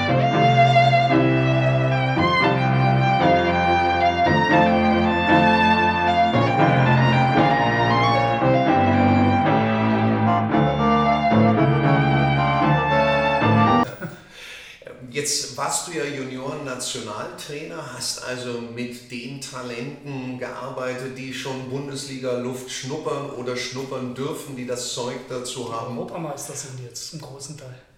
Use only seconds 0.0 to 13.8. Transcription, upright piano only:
0.07 C2 C3 F3 A3 F4
0.31 C2 C3 F3 A3 F4
1.09 C2 C3 E3 G3
1.13 E4
2.16 F2 C3 F3 G3 F4
2.40 C2 C3 F3 G3
2.44 F4
3.19 F2 C3 F3 G3
3.23 F4
4.25 F2 D3 F3 A3 F4
4.49 F2 D3 F3 A3 F4
5.27 F2 D3 F3 A3
5.31 F4
6.33 A#1 A#2 C#3 F3 A#3 F4
6.57 F1 F2 C#3 F3 A#3 F4
7.35 A#1 A#2 C#3 F3 A#3
7.39 F4
8.40 C2 C3 E3 G3 C4 G4
8.65 G1 G2 E3 G3 C4 G4
9.43 A1 A2 E3 A3 C#4
9.47 G4
10.49 D2 D3 F3 A3
10.53 F4
11.30 A1 A2 D3 F3 A3 F4
11.57 C#2 C#3 E3 A3 E4
11.81 C#2 C#3 E3 A3
11.85 E4
12.60 D2 D3 F3 A3 F4
13.41 A1 A2 D3 F3 A3 F4
13.66 E2 E3 G3 A#3 G4

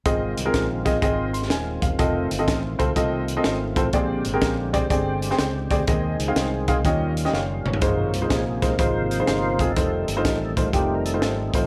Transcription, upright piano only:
0.06 G#2 C4 F4 G#4 D#5
0.45 C4 F4 G#4 A#4
0.85 C4 F4 G#4 D#5
1.02 C4 F4 G#4 D#5
1.33 C6
1.50 G#5
1.82 F5
1.99 C4 F4 A4 D#5
2.39 C4 F4 A4 D#5
2.79 C4 F4 A4 C5
2.96 C4 F4 A4 D#5
3.37 C4 F4 A4 D#5
3.76 C4 F4 A4 C5
3.94 A#2 C4 G4 G#4 D5
4.34 C4 G4 G#4 A#4
4.73 C4 G4 G#4 D5
4.91 C4 G4 G#4 D5
5.31 C4 G4 G#4 C5
5.71 C4 G4 G#4 D5
5.88 D#3 C4 D#4 G#4 D#5
6.28 C4 D#4 G#4 F5
6.68 C4 D#4 G#4 F5
6.85 D#3 C#4 F4 G4 D#5
7.25 C#4 F4 G4 D#5
7.34 F5
7.66 C#5
7.82 G#2 G#3 D#4 F4 C5
8.22 G#3 D#4 F4 C5
8.62 G#3 D#4 F4 C5
8.79 G#3 D#4 F4 C5
9.20 G#3 D#4 F4 C5
9.60 G#3 D#4 F4 G#4
9.76 A3 D#4 F4 C5
10.16 A3 D#4 F4 C5
10.56 A3 D#4 F4 C5
10.73 A3 D#4 F4 G4
11.14 A3 D#4 F4 C5
11.55 A3 D#4 F4 C5

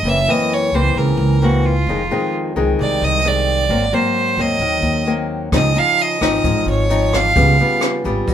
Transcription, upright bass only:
0.03 F#1
0.72 C#2
0.95 C#2
1.17 C#2
1.87 F1
2.56 C2
2.79 C2
3.02 C2
3.69 G#1
4.37 D#2
4.59 D#2
4.82 D#2
5.52 C#2
6.21 G#1
6.44 G#1
6.66 G#1
7.36 C#2
8.04 G#1
8.27 G#1

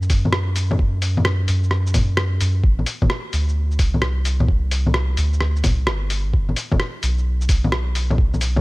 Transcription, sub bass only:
1.49 F#2
1.94 F#2
2.41 F#2
2.64 A1
3.33 D2
3.79 C2
5.18 D2
5.64 C2
5.87 G1
6.26 A1
6.34 G1
7.03 B1
7.49 B1

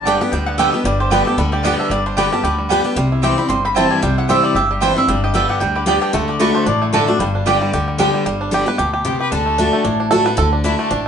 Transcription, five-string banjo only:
Already playing: G3 D4
0.07 G4
0.21 B3
0.34 G3
0.48 B3
0.59 D4
0.74 G3
0.86 G3
1.00 G4
1.12 B3
1.27 G4
1.39 G3
1.53 G4
1.64 B3
1.80 D4
1.91 G3
2.07 D4
2.17 G4
2.33 G3
2.44 G4
2.58 G3
2.71 D4
2.85 G3
2.97 G3
3.12 E4
3.24 G4
3.39 C4
3.50 G3
3.65 C4
3.77 E4
3.91 G3
4.03 G3
4.18 E4
4.29 G4
4.43 G3
4.56 G4
4.71 G3
4.83 E4
4.97 G3
5.08 G3
5.24 G4
5.36 B3
5.50 G4
5.62 G3
5.76 G4
5.87 B3
6.02 D4
6.14 A3
6.29 D4
6.41 D4
6.55 A3
6.66 D4
6.82 A3
6.94 D4
7.08 A3
7.20 G3
7.35 D4
7.47 G4
7.62 G3
7.74 G4
7.88 G3
8.00 D4
8.14 G3
8.26 G3
8.41 D4
8.54 G4
8.68 B4
8.78 G4
8.93 G4
9.06 B3
9.20 G4
9.32 D4
9.46 A3
9.58 D4
9.73 A3
9.85 D4
10.00 D4
10.11 A4
10.26 B4
10.38 A4
10.53 D4
10.65 D4
10.79 A3
10.91 D4

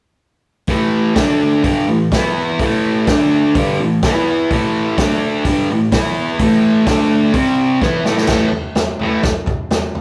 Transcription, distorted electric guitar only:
0.69 A2 E3 A3
1.15 D3 A3 D4
1.63 G2 D3 G3
1.89 A2 E3
2.13 E3 B3 E4
2.61 A2 E3 A3
3.07 D3 A3 D4
3.55 G2 D3 G3
3.81 A2 E3
4.04 E3 B3 E4
4.52 A2 E3 A3
4.99 D3 A3 D4
5.45 G2 D3 G3
5.70 A2 E3
5.92 E3 B3 E4
6.39 A2 E3 A3
6.87 D3 A3 D4
7.34 C3 G3 C4
7.82 E3 B3 E4
8.06 A2 E3 A3
8.28 A2 E3 A3
9.01 A2 E3 A3

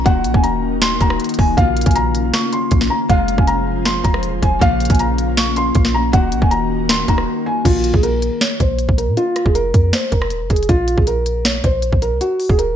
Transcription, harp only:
Already playing: C#3 F4
0.04 D#3 A#3 F#4
1.00 D#3 A#3 F#4
1.57 C#3 A#3 F4
3.08 C3 G#3 F4
4.59 C#3 A#3 F4
6.12 D#3 A#3 F#4
7.08 D#3 A#3 F#4

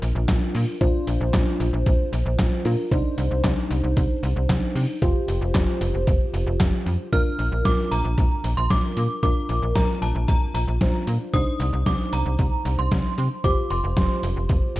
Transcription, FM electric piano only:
Already playing: D4 F4 A#4
0.81 D4 F4 C5
2.65 D4 F4 A#4
2.92 D4 D#4 C5
5.02 F4 G4 C5
7.13 D4 F4 A#4
9.23 D4 F4 A#4
10.81 D4 F4 C5
11.34 D4 D#4 C5
13.44 F4 G4 C5

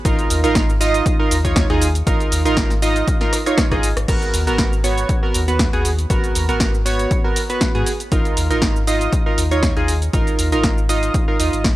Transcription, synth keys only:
0.05 D#4 F4 A#4
0.44 D#4 F4 A#4
0.81 D#4 F4 D#5
1.19 D#4 F4 A#4
1.45 D#4 F4 C#5
1.70 D#4 F4 G#4
2.07 D#4 F4 A#4
2.45 D#4 F4 A#4
2.82 D#4 F4 D#5
3.21 D#4 F4 A#4
3.46 D#4 F4 C#5
3.71 D#4 F4 G#4
4.08 B3 F#4 A#4
4.47 B3 F#4 A#4
4.84 B3 F#4 C#5
5.23 B3 F#4 A#4
5.48 B3 F#4 B4
5.73 B3 F#4 G#4
6.10 B3 F#4 A#4
6.49 B3 F#4 A#4
6.85 B3 F#4 C#5
7.24 B3 F#4 A#4
7.50 B3 F#4 B4
7.75 B3 F#4 G#4
8.12 D#4 F4 A#4
8.50 D#4 F4 A#4
8.87 D#4 F4 D#5
9.26 D#4 F4 A#4
9.51 D#4 F4 C#5
9.77 D#4 F4 G#4
10.13 D#4 F4 A#4
10.52 D#4 F4 A#4
10.89 D#4 F4 D#5
11.28 D#4 F4 A#4
11.40 D#4 F4 D#5

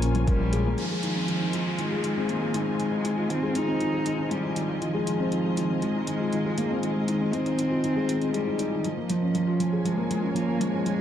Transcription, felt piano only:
Already playing: F3 A#3 C#4 F4 G#4
0.02 C#4
0.15 F3
0.28 A#4
0.40 F3
0.53 G#3
0.66 A#3
0.78 D#3
0.91 G#3
1.03 D#3
1.16 C4
1.28 D#3
1.41 D#4
1.54 D#3
1.66 F4
1.79 D#3
1.91 G#3
2.04 D#3
2.17 C4
2.29 D#3
2.42 G#3
2.54 D#3
2.67 C4
2.79 D#3
2.92 D#4
3.05 D#3
3.18 F4
3.30 D#3
3.43 G#3
3.56 D#3
3.68 C4
3.81 D#3
3.93 G#3
4.05 D#3
4.18 C4
4.31 D#3
4.43 D#4
4.56 D#3
4.68 F4
4.82 D#3
4.94 G#3
5.07 D#3
5.20 C4
5.32 D#3
5.45 G#3
5.57 D#3
5.70 C4
5.82 D#3
5.95 D#4
6.08 D#3
6.20 F4
6.33 D#3
6.45 G#3
6.58 D#3
6.71 C4
6.83 D#3
6.96 G#3
7.09 D#3
7.21 C4
7.33 D#3
7.46 D#4
7.58 D#3
7.71 F4
7.84 D#3
7.96 G#3
8.09 D#3
8.21 C4
8.34 G#3
8.46 D#4
8.59 D#4
8.72 D#3
8.84 F3
8.97 A#3
9.10 F3
9.22 C#4
9.35 F3
9.47 F4
9.60 F3
9.72 G#4
9.85 F3
9.97 A#3
10.10 F3
10.23 C#4
10.35 F3
10.48 A#3
10.60 F3
10.73 C#4
10.86 F3

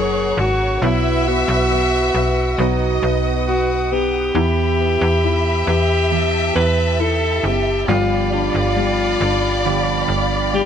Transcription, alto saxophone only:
Already playing: G#4
0.40 F#4
0.83 E4
1.28 F#4
3.47 F#4
3.92 G4
5.69 G4
6.56 B4
7.01 A4
7.46 G4
7.89 F4
8.32 F4
10.54 G4

